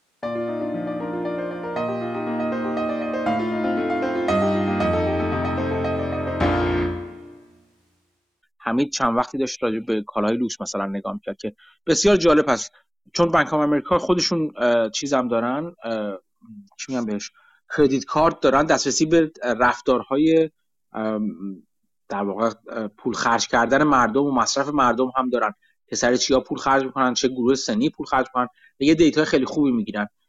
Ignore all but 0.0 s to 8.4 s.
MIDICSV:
0, 0, Header, 1, 2, 480
1, 0, Start_track
1, 0, Key_signature, -2, "major"
1, 0, Tempo, 508044
1, 216, Time_signature, 3, 2, 24, 8
1, 4533, Tempo, 537153
1, 7772, End_track
2, 0, Start_track
2, 0, Title_t, "Grand piano"
2, 0, Program_c, 0, 0
2, 213, Note_on_c, 0, 46, 58
2, 216, Note_on_c, 0, 74, 79
2, 332, Note_on_c, 0, 65, 53
2, 406, Control_c, 0, 64, 127
2, 411, Note_off_c, 0, 74, 0
2, 452, Note_on_c, 0, 63, 47
2, 529, Note_off_c, 0, 65, 0
2, 574, Note_on_c, 0, 65, 46
2, 576, Note_on_c, 0, 62, 49
2, 577, Note_off_c, 0, 63, 0
2, 700, Note_on_c, 0, 53, 53
2, 772, Note_off_c, 0, 65, 0
2, 773, Note_off_c, 0, 62, 0
2, 823, Note_on_c, 0, 74, 56
2, 896, Note_off_c, 0, 53, 0
2, 944, Note_on_c, 0, 62, 47
2, 947, Note_on_c, 0, 70, 54
2, 1017, Note_off_c, 0, 74, 0
2, 1069, Note_on_c, 0, 65, 50
2, 1138, Note_off_c, 0, 62, 0
2, 1139, Note_off_c, 0, 70, 0
2, 1181, Note_on_c, 0, 74, 67
2, 1260, Note_off_c, 0, 65, 0
2, 1304, Note_on_c, 0, 72, 53
2, 1375, Note_off_c, 0, 74, 0
2, 1424, Note_off_c, 0, 72, 0
2, 1425, Note_on_c, 0, 74, 53
2, 1542, Note_on_c, 0, 70, 61
2, 1616, Note_off_c, 0, 74, 0
2, 1624, Note_off_c, 0, 46, 0
2, 1662, Note_off_c, 0, 70, 0
2, 1664, Note_on_c, 0, 46, 74
2, 1664, Note_on_c, 0, 75, 88
2, 1678, Control_c, 0, 64, 0
2, 1777, Note_on_c, 0, 67, 60
2, 1825, Control_c, 0, 64, 127
2, 1854, Note_off_c, 0, 75, 0
2, 1902, Note_on_c, 0, 65, 52
2, 1969, Note_off_c, 0, 67, 0
2, 2020, Note_off_c, 0, 65, 0
2, 2025, Note_on_c, 0, 67, 62
2, 2026, Note_on_c, 0, 63, 59
2, 2142, Note_on_c, 0, 58, 69
2, 2212, Note_off_c, 0, 67, 0
2, 2213, Note_off_c, 0, 63, 0
2, 2265, Note_on_c, 0, 75, 68
2, 2330, Note_off_c, 0, 58, 0
2, 2379, Note_on_c, 0, 63, 67
2, 2381, Note_on_c, 0, 72, 72
2, 2450, Note_off_c, 0, 75, 0
2, 2498, Note_on_c, 0, 67, 65
2, 2566, Note_off_c, 0, 63, 0
2, 2567, Note_off_c, 0, 72, 0
2, 2615, Note_on_c, 0, 75, 85
2, 2684, Note_off_c, 0, 67, 0
2, 2730, Note_on_c, 0, 74, 63
2, 2802, Note_off_c, 0, 75, 0
2, 2848, Note_off_c, 0, 74, 0
2, 2849, Note_on_c, 0, 75, 66
2, 2962, Note_on_c, 0, 72, 79
2, 3038, Note_off_c, 0, 75, 0
2, 3047, Note_off_c, 0, 46, 0
2, 3081, Note_on_c, 0, 45, 92
2, 3082, Note_off_c, 0, 72, 0
2, 3082, Note_on_c, 0, 77, 106
2, 3101, Control_c, 0, 64, 0
2, 3204, Note_on_c, 0, 65, 84
2, 3257, Control_c, 0, 64, 127
2, 3273, Note_off_c, 0, 77, 0
2, 3324, Note_on_c, 0, 63, 68
2, 3394, Note_off_c, 0, 65, 0
2, 3437, Note_on_c, 0, 65, 77
2, 3440, Note_on_c, 0, 60, 67
2, 3442, Note_off_c, 0, 63, 0
2, 3562, Note_on_c, 0, 57, 79
2, 3631, Note_off_c, 0, 65, 0
2, 3633, Note_off_c, 0, 60, 0
2, 3682, Note_on_c, 0, 77, 83
2, 3755, Note_off_c, 0, 57, 0
2, 3801, Note_on_c, 0, 60, 79
2, 3801, Note_on_c, 0, 72, 86
2, 3876, Note_off_c, 0, 77, 0
2, 3923, Note_on_c, 0, 65, 75
2, 3996, Note_off_c, 0, 60, 0
2, 3996, Note_off_c, 0, 72, 0
2, 4015, Note_off_c, 0, 45, 0
2, 4045, Note_off_c, 0, 65, 0
2, 4046, Note_on_c, 0, 75, 124
2, 4048, Note_on_c, 0, 43, 101
2, 4061, Control_c, 0, 64, 0
2, 4172, Note_on_c, 0, 67, 73
2, 4173, Note_on_c, 0, 63, 70
2, 4240, Note_off_c, 0, 75, 0
2, 4242, Control_c, 0, 64, 127
2, 4294, Note_on_c, 0, 65, 65
2, 4364, Note_off_c, 0, 63, 0
2, 4364, Note_off_c, 0, 67, 0
2, 4413, Note_off_c, 0, 65, 0
2, 4415, Note_on_c, 0, 58, 65
2, 4417, Note_on_c, 0, 67, 75
2, 4519, Note_off_c, 0, 43, 0
2, 4534, Note_off_c, 0, 58, 0
2, 4535, Note_off_c, 0, 67, 0
2, 4537, Note_on_c, 0, 75, 105
2, 4538, Note_on_c, 0, 41, 90
2, 4551, Control_c, 0, 64, 0
2, 4653, Note_on_c, 0, 63, 80
2, 4653, Note_on_c, 0, 69, 74
2, 4715, Control_c, 0, 64, 127
2, 4721, Note_off_c, 0, 75, 0
2, 4772, Note_on_c, 0, 67, 73
2, 4838, Note_off_c, 0, 63, 0
2, 4838, Note_off_c, 0, 69, 0
2, 4886, Note_off_c, 0, 67, 0
2, 4888, Note_on_c, 0, 57, 69
2, 4888, Note_on_c, 0, 69, 76
2, 4999, Note_on_c, 0, 63, 74
2, 5000, Note_on_c, 0, 48, 73
2, 5074, Note_off_c, 0, 57, 0
2, 5075, Note_off_c, 0, 69, 0
2, 5113, Note_on_c, 0, 75, 77
2, 5190, Note_off_c, 0, 48, 0
2, 5190, Note_off_c, 0, 63, 0
2, 5228, Note_on_c, 0, 72, 71
2, 5230, Note_on_c, 0, 57, 63
2, 5308, Note_off_c, 0, 75, 0
2, 5351, Note_on_c, 0, 69, 67
2, 5353, Note_on_c, 0, 63, 64
2, 5427, Note_off_c, 0, 72, 0
2, 5428, Note_off_c, 0, 57, 0
2, 5468, Note_on_c, 0, 75, 82
2, 5551, Note_off_c, 0, 69, 0
2, 5552, Note_off_c, 0, 63, 0
2, 5597, Note_on_c, 0, 74, 52
2, 5673, Note_off_c, 0, 75, 0
2, 5718, Note_on_c, 0, 75, 60
2, 5725, Note_off_c, 0, 74, 0
2, 5847, Note_on_c, 0, 72, 63
2, 5848, Note_on_c, 0, 63, 59
2, 5921, Note_off_c, 0, 75, 0
2, 5941, Note_off_c, 0, 41, 0
2, 5967, Note_on_c, 0, 34, 111
2, 5970, Note_on_c, 0, 41, 87
2, 5971, Note_off_c, 0, 63, 0
2, 5971, Note_off_c, 0, 72, 0
2, 5971, Note_on_c, 0, 53, 95
2, 5973, Note_on_c, 0, 58, 92
2, 5978, Note_on_c, 0, 62, 90
2, 5980, Note_on_c, 0, 65, 98
2, 5994, Control_c, 0, 64, 0
2, 6125, Control_c, 0, 64, 127
2, 6237, Note_off_c, 0, 34, 0
2, 6238, Note_off_c, 0, 41, 0
2, 6239, Note_off_c, 0, 53, 0
2, 6240, Note_off_c, 0, 58, 0
2, 6243, Note_off_c, 0, 62, 0
2, 6244, Note_off_c, 0, 65, 0
2, 6327, Control_c, 0, 64, 0
2, 7772, End_track
0, 0, End_of_file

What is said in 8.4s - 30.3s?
حمید چند وقتی داشت راجع به کالاهای لوکس مثلا نگاه می‌کرد که بسیار جالب هست. چون Bank of America خودشون چیزم دارن چی میگم بهش credit card دارن دسترسی به رفتارهای در واقع پول خرج کردن مردم و مصرف مردم هم دارن. که سر چیا پول خرج می‌کنن چه گروه سنی پول خرج می‌کنن. یه data خیلی خوبی می‌گیرن.